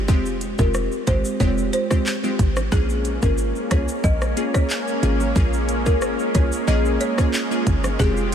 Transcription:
0.08 0.55 F1 loud
0.08 0.54 G#3 loud
0.08 0.55 C4 medium
0.08 0.55 F4 medium
0.08 0.55 G4 loud
0.08 kick loud
0.08 high bongo medium
0.08 shaker medium
0.26 shaker medium
0.41 closed hi-hat medium
0.41 shaker medium
0.58 0.89 F1 medium
0.58 1.03 G#3 medium
0.58 1.04 C4 medium
0.58 1.04 F4 medium
0.58 1.04 G4 medium
0.58 0.68 A#4 medium
0.58 kick medium
0.58 high bongo medium
0.58 shaker medium
0.74 cross-stick medium
0.74 shaker medium
0.92 shaker soft
1.07 1.23 G#1 loud
1.07 1.38 G#3 medium
1.07 1.38 C4 medium
1.07 1.38 F4 medium
1.07 1.38 G4 medium
1.07 1.18 C5 medium
1.07 kick medium
1.07 closed hi-hat medium
1.07 high bongo soft
1.07 shaker medium
1.25 shaker medium
1.40 1.70 F1 loud
1.40 1.86 G#3 loud
1.40 1.86 C4 medium
1.40 1.87 F4 medium
1.40 1.87 G4 loud
1.40 1.51 C#5 medium
1.40 kick loud
1.40 high bongo medium
1.40 shaker medium
1.58 shaker soft
1.73 1.84 C5 medium
1.73 closed hi-hat medium
1.73 shaker medium
1.90 2.08 G#3 medium
1.90 2.08 C4 medium
1.90 2.09 F4 medium
1.90 2.09 G4 medium
1.90 kick medium
1.90 cross-stick medium
1.90 high bongo medium
1.90 shaker medium
2.06 clap loud
2.06 shaker medium
2.23 2.41 G#3 medium
2.23 2.41 C4 medium
2.23 2.42 F4 medium
2.23 2.42 G4 medium
2.23 high bongo medium
2.23 shaker medium
2.39 2.69 G#1 medium
2.39 kick loud
2.39 closed hi-hat medium
2.39 low bongo medium
2.39 shaker medium
2.57 cross-stick loud
2.57 high bongo medium
2.57 shaker medium
2.72 3.19 A#1 loud
2.72 8.34 G#3 medium
2.72 2.91 A#3 medium
2.72 7.96 A#3 medium
2.72 2.92 C#4 medium
2.72 7.96 C#4 medium
2.72 2.92 F4 medium
2.72 2.83 G#4 loud
2.72 2.92 G#4 loud
2.72 kick loud
2.72 high bongo medium
2.72 shaker medium
2.90 shaker medium
3.05 closed hi-hat medium
3.05 shaker medium
3.22 3.53 G#1 loud
3.22 3.67 A#3 medium
3.22 3.67 C#4 medium
3.22 3.67 F4 medium
3.22 3.67 G#4 medium
3.22 3.32 A#4 medium
3.22 kick medium
3.22 shaker medium
3.38 shaker medium
3.56 shaker soft
3.71 3.87 C2 medium
3.71 4.01 A#3 medium
3.71 4.01 C#4 medium
3.71 4.02 F4 medium
3.71 4.02 G#4 medium
3.71 3.82 C#5 medium
3.71 kick medium
3.71 cross-stick loud
3.71 closed hi-hat medium
3.71 shaker medium
3.88 shaker medium
4.04 4.34 A#1 loud
4.04 4.15 D#5 medium
4.04 kick loud
4.04 high bongo medium
4.04 shaker medium
4.22 cross-stick medium
4.22 shaker soft
4.37 4.56 A#3 medium
4.37 4.56 C#4 medium
4.37 4.57 F4 medium
4.37 4.57 G#4 medium
4.37 closed hi-hat medium
4.37 shaker medium
4.54 4.64 C#5 medium
4.54 kick loud
4.54 cross-stick medium
4.54 shaker medium
4.70 clap loud
4.70 shaker medium
4.88 shaker medium
5.03 5.33 G#1 loud
5.03 5.22 A#3 medium
5.03 5.22 C#4 medium
5.03 5.22 F4 medium
5.03 5.23 G#4 medium
5.03 closed hi-hat medium
5.03 low bongo medium
5.03 shaker medium
5.20 high bongo medium
5.20 shaker medium
5.36 5.88 A#1 loud
5.36 5.82 A#3 medium
5.36 5.82 C#4 medium
5.36 5.82 F4 medium
5.36 5.82 G#4 loud
5.36 kick loud
5.36 high bongo medium
5.36 shaker medium
5.53 shaker medium
5.69 closed hi-hat medium
5.69 shaker medium
5.86 6.16 G#1 medium
5.86 6.31 A#3 medium
5.86 6.31 C#4 medium
5.86 6.31 F4 medium
5.86 6.31 G#4 medium
5.86 5.96 A#4 medium
5.86 kick loud
5.86 shaker medium
6.02 cross-stick medium
6.02 shaker medium
6.19 shaker soft
6.34 6.51 C2 loud
6.34 6.65 A#3 medium
6.34 6.65 C#4 medium
6.34 6.65 F4 medium
6.34 6.65 G#4 medium
6.34 6.46 C#5 medium
6.34 kick medium
6.34 closed hi-hat medium
6.34 shaker medium
6.52 shaker medium
6.67 6.98 A#1 loud
6.67 7.14 A#3 loud
6.67 7.14 C#4 medium
6.67 7.14 F4 medium
6.67 7.14 G#4 loud
6.67 6.79 D#5 medium
6.67 high bongo medium
6.67 shaker medium
6.85 shaker soft
7.01 7.12 C#5 medium
7.01 closed hi-hat medium
7.01 shaker medium
7.18 7.36 A#3 medium
7.18 7.36 C#4 medium
7.18 7.36 F4 medium
7.18 7.36 G#4 medium
7.18 kick loud
7.18 cross-stick medium
7.18 shaker medium
7.34 clap loud
7.34 shaker medium
7.51 7.69 A#3 medium
7.51 7.69 C#4 medium
7.51 7.69 F4 medium
7.51 7.69 G#4 medium
7.51 shaker medium
7.67 7.97 G1 medium
7.67 kick loud
7.67 closed hi-hat medium
7.67 low bongo medium
7.67 shaker medium
7.84 cross-stick loud
7.84 high bongo medium
7.84 shaker medium
7.99 8.34 F1 loud
7.99 8.19 G#3 loud
7.99 8.19 C4 medium
7.99 8.19 F4 medium
7.99 8.34 F4 medium
7.99 8.34 G4 medium
7.99 8.19 G4 loud
7.99 8.10 G#4 loud
7.99 kick loud
7.99 high bongo medium
7.99 shaker medium
8.17 shaker medium

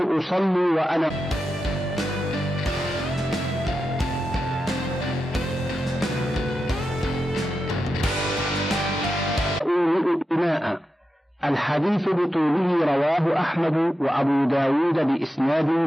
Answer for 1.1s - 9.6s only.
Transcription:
1.10 1.28 F1 medium
1.10 1.28 G2 medium
1.10 1.28 D3 medium
1.10 1.30 E5 medium
1.31 1.63 G1 loud
1.31 1.62 G2 medium
1.31 1.62 D3 medium
1.31 2.01 D5 loud
1.31 kick loud
1.31 open hi-hat medium
1.65 1.97 G1 medium
1.65 1.96 G2 medium
1.65 1.96 D3 medium
1.65 kick medium
1.98 2.31 G1 medium
1.98 2.30 G2 medium
1.98 2.30 D3 medium
1.98 2.34 B4 medium
1.98 snare medium
1.98 open hi-hat medium
2.33 2.64 G1 medium
2.33 2.63 G2 medium
2.33 2.63 D3 medium
2.33 2.65 D5 loud
2.66 2.98 F1 medium
2.66 2.98 F2 medium
2.66 2.98 C3 medium
2.66 2.98 F3 loud
2.66 3.00 D5 medium
2.66 kick loud
2.66 open hi-hat medium
3.00 3.32 F1 medium
3.00 3.30 F2 medium
3.00 3.30 C3 medium
3.00 3.67 E5 medium
3.17 snare soft
3.32 3.65 F1 medium
3.32 3.64 F2 medium
3.32 3.64 C3 medium
3.32 snare loud
3.32 open hi-hat soft
3.67 3.99 F1 medium
3.67 3.98 F2 medium
3.67 3.98 C3 medium
3.67 4.02 F5 loud
3.67 kick medium
4.00 4.32 F1 medium
4.00 4.32 F2 medium
4.00 4.32 C3 medium
4.00 4.70 A5 loud
4.00 kick loud
4.00 open hi-hat medium
4.34 4.66 F2 medium
4.34 4.66 C3 medium
4.34 kick medium
4.67 5.00 F1 medium
4.67 4.99 F2 medium
4.67 4.99 C3 medium
4.67 4.99 C5 medium
4.67 snare loud
4.67 open hi-hat soft
5.01 5.33 F1 medium
5.01 5.32 F2 medium
5.01 5.32 C3 medium
5.01 5.10 D5 medium
5.34 5.67 F1 medium
5.34 5.66 F2 medium
5.34 5.66 C3 medium
5.34 6.03 C5 medium
5.34 kick loud
5.34 open hi-hat medium
5.69 6.01 F1 loud
5.69 6.00 F2 medium
5.69 6.00 C3 medium
5.86 snare soft
6.02 6.66 D2 medium
6.02 6.33 F2 medium
6.02 6.33 C3 medium
6.02 6.71 B4 medium
6.02 snare loud
6.02 open hi-hat medium
6.36 6.67 F2 medium
6.36 6.67 C3 medium
6.36 kick medium
6.69 7.01 F1 medium
6.69 7.00 F2 medium
6.69 7.00 C3 medium
6.69 7.68 A4 medium
6.69 kick loud
6.69 open hi-hat medium
7.03 7.35 F1 medium
7.03 7.34 F2 medium
7.03 7.34 C3 medium
7.03 kick medium
7.36 7.68 F1 medium
7.36 7.67 F2 medium
7.36 7.67 C3 medium
7.36 snare medium
7.69 8.02 F#1 medium
7.69 8.00 F2 medium
7.69 8.00 C3 medium
7.69 mid tom medium
7.86 floor tom medium
8.03 8.30 G1 medium
8.03 8.36 G2 loud
8.03 8.36 D3 loud
8.03 8.38 G3 loud
8.03 8.74 B4 medium
8.03 kick loud
8.03 crash loud
8.03 crash medium
8.37 8.64 G1 medium
8.37 8.70 G2 medium
8.37 8.70 D3 loud
8.37 8.71 G3 loud
8.37 crash medium
8.54 snare soft
8.70 8.97 G1 medium
8.70 9.04 G2 medium
8.70 9.03 D3 medium
8.70 9.04 G3 loud
8.70 9.06 G5 loud
8.70 snare loud
8.70 crash medium
9.03 9.31 G1 medium
9.03 9.36 G2 medium
9.03 9.37 D3 medium
9.03 9.38 G3 medium
9.03 9.37 F5 loud
9.03 crash medium
9.37 9.60 G1 medium
9.37 9.60 G2 medium
9.37 9.60 D3 loud
9.37 9.60 G3 loud
9.37 9.60 E5 loud
9.37 kick loud
9.37 crash medium

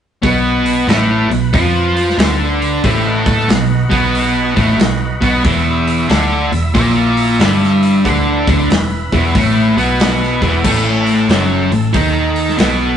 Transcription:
0.22 0.84 B1 loud
0.22 0.87 B2 medium
0.22 0.87 B3 medium
0.22 2.81 B4 medium
0.22 kick loud
0.22 open hi-hat medium
0.66 open hi-hat medium
0.88 1.27 A1 medium
0.88 1.29 A2 loud
0.88 1.30 A3 loud
0.88 snare medium
0.88 open hi-hat medium
1.30 1.52 B1 medium
1.30 1.48 B2 medium
1.30 open hi-hat medium
1.53 2.15 F2 loud
1.53 2.18 F3 medium
1.53 2.18 F4 loud
1.53 kick loud
1.53 open hi-hat medium
1.97 open hi-hat medium
2.10 snare soft
2.18 2.79 D2 medium
2.18 2.83 D3 medium
2.18 2.83 D4 loud
2.18 snare loud
2.18 open hi-hat medium
2.62 open hi-hat medium
2.84 3.23 A1 medium
2.84 3.25 A2 medium
2.84 3.25 A3 loud
2.84 3.05 E4 medium
2.84 3.05 G4 medium
2.84 3.06 C5 medium
2.84 kick loud
2.84 open hi-hat medium
3.05 5.41 D#4 medium
3.05 5.42 F#4 medium
3.05 5.42 B4 medium
3.26 3.47 A2 loud
3.26 3.48 A3 medium
3.26 3.49 A4 loud
3.26 kick loud
3.26 open hi-hat medium
3.48 3.88 B1 medium
3.48 3.82 B2 medium
3.48 snare loud
3.48 open hi-hat medium
3.89 4.53 B1 medium
3.89 4.54 B2 medium
3.89 4.55 B3 loud
3.89 kick loud
3.89 open hi-hat medium
4.15 open hi-hat medium
4.55 4.78 A1 medium
4.55 4.77 A2 medium
4.55 4.78 A3 loud
4.55 kick loud
4.55 open hi-hat medium
4.78 5.18 B1 medium
4.78 5.12 B2 medium
4.78 snare loud
4.78 open hi-hat medium
5.21 5.43 B1 medium
5.21 5.43 B2 medium
5.21 5.43 B3 loud
5.21 kick loud
5.21 open hi-hat medium
5.43 6.06 E1 medium
5.43 6.08 E2 medium
5.43 6.08 E3 loud
5.43 8.01 E4 medium
5.43 8.01 E5 medium
5.43 kick loud
5.43 open hi-hat medium
5.88 open hi-hat medium
6.08 6.48 D2 loud
6.08 6.50 D3 medium
6.08 6.50 D4 loud
6.08 snare medium
6.08 open hi-hat medium
6.51 6.73 E1 medium
6.51 6.69 E2 medium
6.51 open hi-hat medium
6.74 7.36 A#1 loud
6.74 7.38 A#2 loud
6.74 7.39 A#3 loud
6.74 kick loud
6.74 open hi-hat medium
7.17 open hi-hat medium
7.39 8.00 G1 medium
7.39 8.04 G2 medium
7.39 8.04 G3 loud
7.39 snare loud
7.39 open hi-hat medium
7.64 snare soft
7.83 open hi-hat medium
8.04 8.44 D2 medium
8.04 8.45 D3 medium
8.04 8.46 D4 loud
8.04 10.62 E4 medium
8.04 10.62 B4 medium
8.04 kick loud
8.04 open hi-hat medium
8.47 8.68 D2 medium
8.47 8.69 D3 loud
8.47 8.69 D4 loud
8.47 kick loud
8.47 open hi-hat medium
8.69 9.09 E1 medium
8.69 9.04 E2 medium
8.69 snare loud
8.69 open hi-hat medium
9.12 9.33 E1 medium
9.12 9.34 E2 medium
9.12 9.34 E3 medium
9.12 kick loud
9.12 open hi-hat medium
9.35 9.74 A1 medium
9.35 9.76 A2 medium
9.35 9.76 A3 loud
9.35 kick loud
9.35 open hi-hat medium
9.77 10.38 B1 medium
9.77 10.40 B2 medium
9.77 10.41 B3 medium
9.77 open hi-hat medium
10.00 snare loud
10.00 open hi-hat medium
10.23 snare soft
10.41 10.63 E1 medium
10.41 10.63 E2 medium
10.41 10.64 E3 loud
10.41 kick medium
10.41 open hi-hat soft
10.64 11.25 A1 loud
10.64 11.28 A2 medium
10.64 11.29 A3 loud
10.64 12.97 A4 medium
10.64 kick loud
10.64 crash loud
11.07 open hi-hat medium
11.28 11.68 F#1 medium
11.28 11.70 F#2 medium
11.28 11.71 F#3 loud
11.28 snare loud
11.28 open hi-hat medium
11.71 11.93 A1 medium
11.71 11.90 A2 medium
11.71 open hi-hat medium
11.93 12.55 D#2 loud
11.93 12.57 D#3 loud
11.93 12.58 D#4 loud
11.93 kick loud
11.93 open hi-hat medium
12.36 open hi-hat medium
12.49 snare soft
12.57 12.97 B1 medium
12.57 12.97 B2 loud
12.57 12.97 B3 medium
12.57 snare loud
12.57 open hi-hat medium

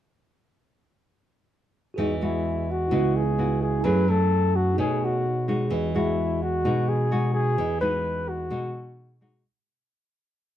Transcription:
1.94 2.89 E3 soft
1.94 2.87 F#4 soft
1.94 2.88 G#4 soft
1.94 2.89 B4 soft
1.98 2.87 E2 medium
1.98 2.12 G#3 soft
1.98 2.12 D#4 soft
1.98 2.12 F#4 soft
1.98 2.90 D#5 medium
2.21 2.88 G#3 medium
2.21 2.72 E4 medium
2.21 2.88 F#4 medium
2.71 3.18 F#4 medium
2.88 3.82 C#3 soft
2.88 3.21 B3 soft
2.88 3.79 E4 soft
2.88 3.82 F#4 soft
2.88 3.83 B4 soft
2.92 3.81 C#2 medium
2.92 3.21 E4 medium
2.92 3.22 F#4 medium
2.92 3.84 D#5 soft
3.16 3.62 G#4 medium
3.38 3.83 B3 soft
3.38 3.83 E4 soft
3.38 3.83 F#4 soft
3.62 3.86 G#4 medium
3.80 4.74 E4 soft
3.80 4.74 G#5 soft
3.84 4.74 F#2 medium
3.84 4.75 F#3 soft
3.84 4.04 A3 medium
3.84 4.04 E4 medium
3.84 4.05 G#4 medium
3.84 4.11 B4 medium
3.84 4.77 C#5 soft
4.08 4.74 A3 medium
4.08 4.74 E4 medium
4.08 4.57 A4 medium
4.56 4.79 F#4 medium
4.74 5.67 D#4 soft
4.74 5.68 G#4 soft
4.78 5.67 B2 medium
4.78 5.69 B2 soft
4.78 5.24 A3 soft
4.78 5.25 D#4 soft
4.78 5.06 G#4 medium
4.78 5.25 G#4 medium
4.78 5.70 C#5 soft
5.04 5.50 F#4 medium
5.48 5.91 G#3 soft
5.48 5.91 D#4 medium
5.48 5.91 F#4 medium
5.68 6.60 E2 medium
5.68 6.62 E3 soft
5.68 7.53 F#4 medium
5.68 7.54 G#4 soft
5.68 7.54 B4 soft
5.74 7.55 D#5 medium
5.95 6.61 G#3 medium
5.95 6.44 E4 medium
5.95 6.61 F#4 medium
6.42 6.90 F#4 medium
6.64 7.54 B2 medium
6.64 7.56 B2 soft
6.64 7.08 G#3 soft
6.64 7.08 D#4 soft
6.64 7.08 F#4 medium
6.89 7.33 G#4 medium
7.11 7.58 G#3 soft
7.11 7.58 D#4 soft
7.11 7.58 F#4 medium
7.34 7.78 G#4 medium
7.54 8.47 E2 medium
7.54 8.49 E3 soft
7.54 9.39 F#4 soft
7.54 9.40 G#4 soft
7.54 9.41 B4 soft
7.61 9.42 D#5 soft
7.81 8.48 G#3 medium
7.81 8.48 D#4 medium
7.81 8.48 F#4 medium
7.81 8.30 B4 medium
8.29 9.22 F#4 medium
8.50 9.42 B2 soft
8.50 9.41 B2 medium
8.50 9.17 G#3 soft
8.50 9.18 D#4 soft
8.50 9.18 F#4 medium
9.21 9.43 G#3 medium
9.21 9.43 D#4 medium
9.21 9.43 F#4 medium

